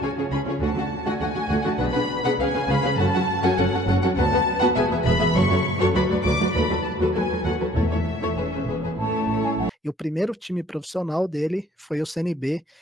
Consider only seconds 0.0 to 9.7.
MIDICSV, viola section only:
0, 0, Header, 1, 2, 480
1, 0, Start_track
1, 0, Key_signature, 3, "minor"
1, 0, Tempo, 594059
1, 497, Time_signature, 2, 2, 24, 8
1, 3373, Key_signature, 3, "major"
1, 5293, Tempo, 607287
1, 7777, End_track
2, 0, Start_track
2, 0, Title_t, "Viola section"
2, 0, Program_c, 0, 48
2, 10, Note_on_c, 0, 61, 46
2, 10, Note_on_c, 0, 65, 44
2, 59, Note_off_c, 0, 65, 0
2, 60, Note_off_c, 0, 61, 0
2, 130, Note_on_c, 0, 65, 41
2, 134, Note_on_c, 0, 61, 48
2, 179, Note_off_c, 0, 65, 0
2, 182, Note_off_c, 0, 61, 0
2, 250, Note_on_c, 0, 65, 66
2, 256, Note_on_c, 0, 61, 70
2, 299, Note_off_c, 0, 65, 0
2, 304, Note_off_c, 0, 61, 0
2, 369, Note_on_c, 0, 65, 44
2, 371, Note_on_c, 0, 61, 44
2, 418, Note_off_c, 0, 65, 0
2, 420, Note_off_c, 0, 61, 0
2, 485, Note_on_c, 0, 57, 58
2, 489, Note_on_c, 0, 66, 60
2, 535, Note_off_c, 0, 57, 0
2, 538, Note_off_c, 0, 66, 0
2, 614, Note_on_c, 0, 57, 45
2, 614, Note_on_c, 0, 66, 50
2, 662, Note_off_c, 0, 57, 0
2, 663, Note_off_c, 0, 66, 0
2, 853, Note_on_c, 0, 57, 70
2, 853, Note_on_c, 0, 66, 66
2, 902, Note_off_c, 0, 57, 0
2, 903, Note_off_c, 0, 66, 0
2, 978, Note_on_c, 0, 57, 53
2, 979, Note_on_c, 0, 66, 41
2, 1027, Note_off_c, 0, 57, 0
2, 1028, Note_off_c, 0, 66, 0
2, 1100, Note_on_c, 0, 66, 43
2, 1101, Note_on_c, 0, 57, 50
2, 1149, Note_off_c, 0, 66, 0
2, 1150, Note_off_c, 0, 57, 0
2, 1220, Note_on_c, 0, 66, 72
2, 1221, Note_on_c, 0, 57, 73
2, 1269, Note_off_c, 0, 57, 0
2, 1269, Note_off_c, 0, 66, 0
2, 1330, Note_on_c, 0, 57, 47
2, 1330, Note_on_c, 0, 66, 48
2, 1380, Note_off_c, 0, 66, 0
2, 1381, Note_off_c, 0, 57, 0
2, 1451, Note_on_c, 0, 62, 61
2, 1451, Note_on_c, 0, 68, 62
2, 1501, Note_off_c, 0, 62, 0
2, 1501, Note_off_c, 0, 68, 0
2, 1577, Note_on_c, 0, 62, 49
2, 1578, Note_on_c, 0, 68, 46
2, 1626, Note_off_c, 0, 62, 0
2, 1627, Note_off_c, 0, 68, 0
2, 1817, Note_on_c, 0, 62, 62
2, 1819, Note_on_c, 0, 68, 76
2, 1866, Note_off_c, 0, 62, 0
2, 1867, Note_off_c, 0, 68, 0
2, 1942, Note_on_c, 0, 61, 63
2, 1949, Note_on_c, 0, 68, 52
2, 1990, Note_off_c, 0, 61, 0
2, 1995, Note_off_c, 0, 68, 0
2, 2056, Note_on_c, 0, 68, 51
2, 2057, Note_on_c, 0, 61, 55
2, 2105, Note_off_c, 0, 61, 0
2, 2105, Note_off_c, 0, 68, 0
2, 2183, Note_on_c, 0, 61, 83
2, 2186, Note_on_c, 0, 68, 70
2, 2230, Note_off_c, 0, 61, 0
2, 2233, Note_off_c, 0, 68, 0
2, 2299, Note_on_c, 0, 61, 59
2, 2299, Note_on_c, 0, 68, 49
2, 2346, Note_off_c, 0, 68, 0
2, 2347, Note_off_c, 0, 61, 0
2, 2423, Note_on_c, 0, 66, 85
2, 2426, Note_on_c, 0, 61, 73
2, 2470, Note_off_c, 0, 66, 0
2, 2472, Note_off_c, 0, 61, 0
2, 2544, Note_on_c, 0, 61, 59
2, 2545, Note_on_c, 0, 66, 55
2, 2590, Note_off_c, 0, 61, 0
2, 2591, Note_off_c, 0, 66, 0
2, 2774, Note_on_c, 0, 61, 79
2, 2775, Note_on_c, 0, 66, 80
2, 2822, Note_off_c, 0, 61, 0
2, 2823, Note_off_c, 0, 66, 0
2, 2899, Note_on_c, 0, 61, 67
2, 2899, Note_on_c, 0, 66, 61
2, 2946, Note_off_c, 0, 61, 0
2, 2946, Note_off_c, 0, 66, 0
2, 3022, Note_on_c, 0, 61, 56
2, 3022, Note_on_c, 0, 66, 54
2, 3069, Note_off_c, 0, 61, 0
2, 3069, Note_off_c, 0, 66, 0
2, 3146, Note_on_c, 0, 61, 80
2, 3147, Note_on_c, 0, 66, 95
2, 3191, Note_off_c, 0, 61, 0
2, 3193, Note_off_c, 0, 66, 0
2, 3261, Note_on_c, 0, 61, 61
2, 3262, Note_on_c, 0, 66, 59
2, 3307, Note_off_c, 0, 61, 0
2, 3308, Note_off_c, 0, 66, 0
2, 3377, Note_on_c, 0, 66, 82
2, 3379, Note_on_c, 0, 59, 84
2, 3424, Note_off_c, 0, 66, 0
2, 3426, Note_off_c, 0, 59, 0
2, 3500, Note_on_c, 0, 66, 55
2, 3501, Note_on_c, 0, 59, 58
2, 3546, Note_off_c, 0, 66, 0
2, 3547, Note_off_c, 0, 59, 0
2, 3729, Note_on_c, 0, 59, 82
2, 3731, Note_on_c, 0, 66, 87
2, 3777, Note_off_c, 0, 59, 0
2, 3779, Note_off_c, 0, 66, 0
2, 3857, Note_on_c, 0, 59, 64
2, 3858, Note_on_c, 0, 68, 72
2, 3904, Note_off_c, 0, 59, 0
2, 3904, Note_off_c, 0, 68, 0
2, 3964, Note_on_c, 0, 59, 50
2, 3964, Note_on_c, 0, 68, 66
2, 4013, Note_off_c, 0, 59, 0
2, 4014, Note_off_c, 0, 68, 0
2, 4088, Note_on_c, 0, 59, 84
2, 4089, Note_on_c, 0, 68, 89
2, 4136, Note_off_c, 0, 59, 0
2, 4137, Note_off_c, 0, 68, 0
2, 4198, Note_on_c, 0, 59, 60
2, 4199, Note_on_c, 0, 68, 54
2, 4248, Note_off_c, 0, 59, 0
2, 4249, Note_off_c, 0, 68, 0
2, 4318, Note_on_c, 0, 54, 84
2, 4322, Note_on_c, 0, 66, 82
2, 4368, Note_off_c, 0, 54, 0
2, 4372, Note_off_c, 0, 66, 0
2, 4439, Note_on_c, 0, 66, 55
2, 4442, Note_on_c, 0, 54, 59
2, 4490, Note_off_c, 0, 66, 0
2, 4492, Note_off_c, 0, 54, 0
2, 4688, Note_on_c, 0, 54, 81
2, 4688, Note_on_c, 0, 66, 82
2, 4738, Note_off_c, 0, 54, 0
2, 4738, Note_off_c, 0, 66, 0
2, 4801, Note_on_c, 0, 66, 61
2, 4807, Note_on_c, 0, 54, 67
2, 4852, Note_off_c, 0, 66, 0
2, 4857, Note_off_c, 0, 54, 0
2, 4922, Note_on_c, 0, 66, 50
2, 4925, Note_on_c, 0, 54, 59
2, 4973, Note_off_c, 0, 66, 0
2, 4975, Note_off_c, 0, 54, 0
2, 5039, Note_on_c, 0, 54, 82
2, 5039, Note_on_c, 0, 66, 70
2, 5090, Note_off_c, 0, 54, 0
2, 5090, Note_off_c, 0, 66, 0
2, 5167, Note_on_c, 0, 54, 52
2, 5170, Note_on_c, 0, 66, 53
2, 5217, Note_off_c, 0, 54, 0
2, 5219, Note_off_c, 0, 66, 0
2, 5292, Note_on_c, 0, 66, 74
2, 5296, Note_on_c, 0, 54, 75
2, 5340, Note_off_c, 0, 66, 0
2, 5343, Note_off_c, 0, 54, 0
2, 5412, Note_on_c, 0, 54, 51
2, 5413, Note_on_c, 0, 66, 47
2, 5459, Note_off_c, 0, 54, 0
2, 5460, Note_off_c, 0, 66, 0
2, 5649, Note_on_c, 0, 66, 67
2, 5651, Note_on_c, 0, 54, 65
2, 5697, Note_off_c, 0, 66, 0
2, 5698, Note_off_c, 0, 54, 0
2, 5773, Note_on_c, 0, 54, 53
2, 5774, Note_on_c, 0, 66, 49
2, 5820, Note_off_c, 0, 54, 0
2, 5821, Note_off_c, 0, 66, 0
2, 5897, Note_on_c, 0, 66, 48
2, 5899, Note_on_c, 0, 54, 44
2, 5944, Note_off_c, 0, 66, 0
2, 5945, Note_off_c, 0, 54, 0
2, 6002, Note_on_c, 0, 66, 62
2, 6004, Note_on_c, 0, 54, 59
2, 6052, Note_off_c, 0, 66, 0
2, 6054, Note_off_c, 0, 54, 0
2, 6120, Note_on_c, 0, 66, 42
2, 6122, Note_on_c, 0, 54, 38
2, 6171, Note_off_c, 0, 66, 0
2, 6173, Note_off_c, 0, 54, 0
2, 6243, Note_on_c, 0, 64, 54
2, 6244, Note_on_c, 0, 57, 60
2, 6293, Note_off_c, 0, 64, 0
2, 6294, Note_off_c, 0, 57, 0
2, 6375, Note_on_c, 0, 64, 39
2, 6376, Note_on_c, 0, 57, 38
2, 6424, Note_off_c, 0, 57, 0
2, 6424, Note_off_c, 0, 64, 0
2, 6613, Note_on_c, 0, 57, 57
2, 6614, Note_on_c, 0, 64, 54
2, 6662, Note_off_c, 0, 57, 0
2, 6663, Note_off_c, 0, 64, 0
2, 6735, Note_on_c, 0, 61, 54
2, 6961, Note_off_c, 0, 61, 0
2, 6982, Note_on_c, 0, 59, 44
2, 7213, Note_on_c, 0, 57, 33
2, 7213, Note_on_c, 0, 64, 34
2, 7221, Note_off_c, 0, 59, 0
2, 7443, Note_off_c, 0, 57, 0
2, 7448, Note_off_c, 0, 64, 0
2, 7453, Note_on_c, 0, 57, 36
2, 7458, Note_on_c, 0, 64, 34
2, 7684, Note_off_c, 0, 64, 0
2, 7687, Note_off_c, 0, 57, 0
2, 7693, Note_on_c, 0, 64, 36
2, 7696, Note_on_c, 0, 57, 37
2, 7777, Note_off_c, 0, 57, 0
2, 7777, Note_off_c, 0, 64, 0
2, 7777, End_track
0, 0, End_of_file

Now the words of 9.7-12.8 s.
E o primeiro time profissional dele foi o CNB,